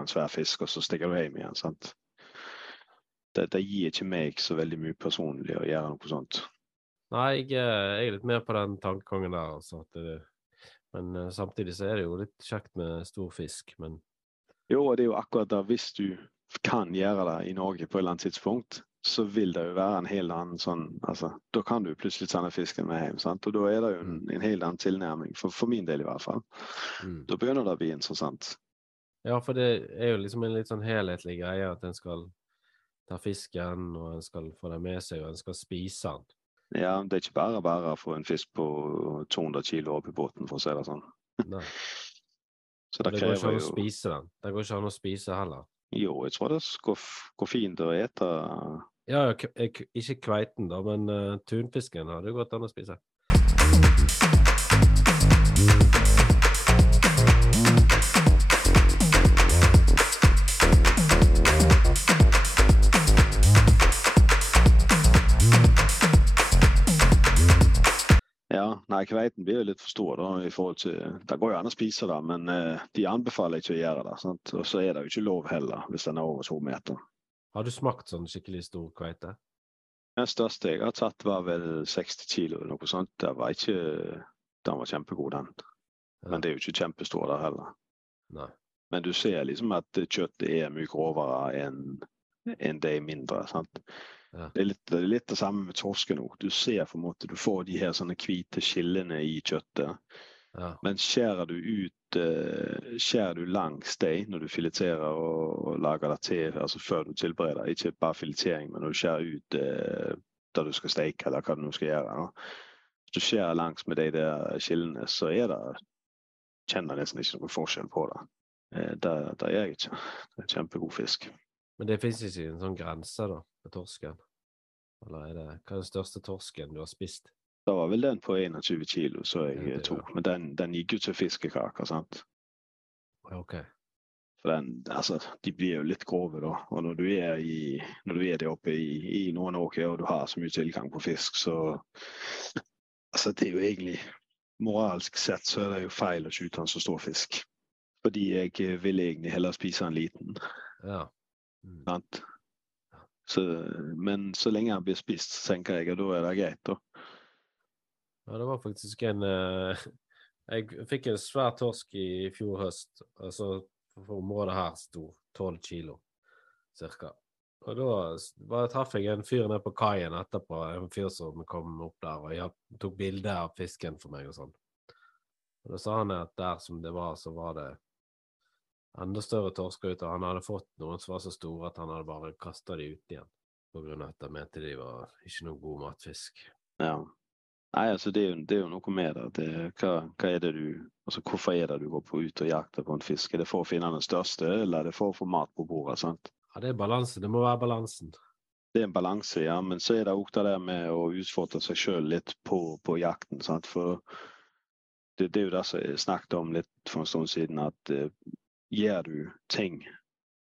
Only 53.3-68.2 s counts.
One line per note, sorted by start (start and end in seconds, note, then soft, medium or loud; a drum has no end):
53.30 53.61 D#1 loud
53.35 kick loud
53.35 shaker medium
53.48 shaker soft
53.59 53.89 D#2 medium
53.59 clap medium
53.59 open hi-hat medium
53.73 mid tom medium
53.73 shaker medium
53.84 kick loud
53.84 clap medium
53.84 shaker medium
53.97 54.04 C#2 medium
53.97 shaker soft
54.09 open hi-hat medium
54.22 clap medium
54.22 mid tom medium
54.22 shaker medium
54.33 54.41 G#1 loud
54.33 kick loud
54.33 shaker medium
54.47 clap medium
54.47 shaker soft
54.58 open hi-hat loud
54.71 55.00 G#1 medium
54.71 clap medium
54.71 shaker medium
54.82 kick loud
54.82 shaker medium
54.96 shaker soft
55.07 clap medium
55.07 open hi-hat loud
55.07 mid tom medium
55.20 55.58 G#1 loud
55.20 shaker medium
55.31 kick loud
55.31 clap medium
55.31 mid tom medium
55.31 shaker medium
55.45 shaker soft
55.56 55.86 G#2 medium
55.56 open hi-hat medium
55.69 kick medium
55.69 clap loud
55.69 shaker medium
55.81 kick loud
55.81 open hi-hat medium
55.81 high tom medium
55.81 shaker medium
55.94 56.23 G#1 loud
55.94 clap medium
55.94 high tom medium
55.94 shaker soft
56.05 open hi-hat medium
56.19 clap medium
56.19 mid tom medium
56.19 shaker medium
56.30 56.38 A#1 loud
56.30 kick loud
56.30 shaker medium
56.43 clap medium
56.43 shaker soft
56.54 open hi-hat loud
56.68 56.97 A#1 medium
56.68 clap medium
56.68 shaker medium
56.79 kick loud
56.79 shaker medium
56.93 shaker soft
57.04 clap loud
57.04 open hi-hat loud
57.04 mid tom medium
57.17 57.54 A#1 loud
57.17 shaker medium
57.28 kick loud
57.28 clap medium
57.28 shaker medium
57.42 shaker soft
57.53 57.83 A#2 medium
57.53 open hi-hat loud
57.66 clap loud
57.66 mid tom loud
57.66 shaker medium
57.77 kick loud
57.77 shaker medium
57.91 57.98 G#1 medium
57.91 clap loud
57.91 shaker soft
58.02 open hi-hat loud
58.15 clap medium
58.15 mid tom medium
58.15 shaker medium
58.27 58.35 F1 loud
58.27 kick loud
58.27 shaker medium
58.40 shaker soft
58.51 clap loud
58.51 open hi-hat medium
58.65 58.94 F1 loud
58.65 shaker medium
58.76 kick loud
58.76 clap medium
58.76 shaker medium
58.89 shaker soft
59.00 open hi-hat medium
59.00 mid tom medium
59.14 59.51 F1 loud
59.14 clap loud
59.14 shaker medium
59.25 kick loud
59.25 shaker medium
59.38 clap medium
59.38 shaker soft
59.49 59.80 F2 medium
59.49 open hi-hat medium
59.63 kick medium
59.63 clap medium
59.63 shaker medium
59.74 kick loud
59.74 shaker medium
59.88 59.95 D#1 medium
59.88 shaker soft
59.99 clap medium
59.99 open hi-hat medium
60.12 shaker medium
60.23 60.32 D#1 loud
60.23 kick loud
60.23 clap medium
60.23 shaker medium
60.37 shaker soft
60.48 open hi-hat medium
60.61 60.90 D#1 loud
60.61 clap medium
60.61 shaker medium
60.72 kick loud
60.72 shaker medium
60.86 clap loud
60.86 shaker soft
60.97 open hi-hat medium
60.97 mid tom medium
61.11 61.48 D#1 loud
61.11 clap medium
61.11 shaker medium
61.22 kick loud
61.22 shaker medium
61.35 shaker soft
61.46 61.76 D#2 medium
61.46 clap loud
61.46 open hi-hat medium
61.60 mid tom medium
61.60 shaker medium
61.71 kick loud
61.71 clap medium
61.71 shaker medium
61.84 61.91 C#2 medium
61.84 shaker soft
61.96 open hi-hat medium
62.09 clap loud
62.09 mid tom medium
62.09 shaker medium
62.20 62.28 G#1 loud
62.20 kick loud
62.20 shaker medium
62.34 clap medium
62.34 shaker soft
62.45 open hi-hat medium
62.58 62.87 G#1 medium
62.58 clap medium
62.58 shaker medium
62.69 kick loud
62.69 shaker medium
62.83 shaker soft
62.94 clap medium
62.94 open hi-hat medium
62.94 mid tom medium
63.07 63.45 G#1 loud
63.07 shaker medium
63.18 kick loud
63.18 clap medium
63.18 shaker medium
63.32 shaker soft
63.43 63.73 G#2 medium
63.43 open hi-hat medium
63.56 kick medium
63.56 clap medium
63.56 shaker medium
63.68 kick loud
63.68 open hi-hat medium
63.68 shaker medium
63.81 63.88 D#1 medium
63.81 clap medium
63.81 shaker soft
63.92 open hi-hat medium
64.06 clap medium
64.06 shaker medium
64.17 64.25 A#1 loud
64.17 kick loud
64.17 shaker medium
64.30 clap medium
64.30 shaker soft
64.41 open hi-hat medium
64.55 64.84 A#1 medium
64.55 clap medium
64.55 shaker medium
64.66 kick loud
64.66 shaker medium
64.79 shaker soft
64.91 clap medium
64.91 open hi-hat medium
64.91 mid tom medium
65.04 65.41 A#1 loud
65.04 shaker medium
65.15 kick loud
65.15 clap medium
65.15 shaker medium
65.29 shaker soft
65.40 65.70 A#2 medium
65.40 open hi-hat medium
65.53 clap medium
65.53 mid tom medium
65.53 shaker medium
65.64 kick loud
65.64 shaker medium
65.78 65.85 G#1 medium
65.78 clap medium
65.78 shaker soft
65.89 open hi-hat medium
66.02 clap medium
66.02 mid tom medium
66.02 shaker medium
66.13 66.22 F1 loud
66.13 kick loud
66.13 shaker medium
66.27 shaker soft
66.38 clap medium
66.38 open hi-hat medium
66.52 66.81 F1 loud
66.52 shaker medium
66.63 kick loud
66.63 clap medium
66.63 shaker medium
66.76 shaker soft
66.87 open hi-hat medium
66.87 mid tom medium
67.01 67.38 F1 loud
67.01 clap medium
67.01 shaker medium
67.12 kick loud
67.12 shaker medium
67.25 clap medium
67.25 shaker soft
67.36 67.66 F2 medium
67.36 open hi-hat medium
67.50 kick medium
67.50 clap medium
67.50 shaker medium
67.61 kick loud
67.61 shaker medium
67.74 67.81 D#1 medium
67.74 shaker soft
67.86 clap medium
67.86 open hi-hat medium
67.99 shaker medium
68.10 68.19 D#1 loud
68.10 kick loud
68.10 clap medium
68.10 shaker medium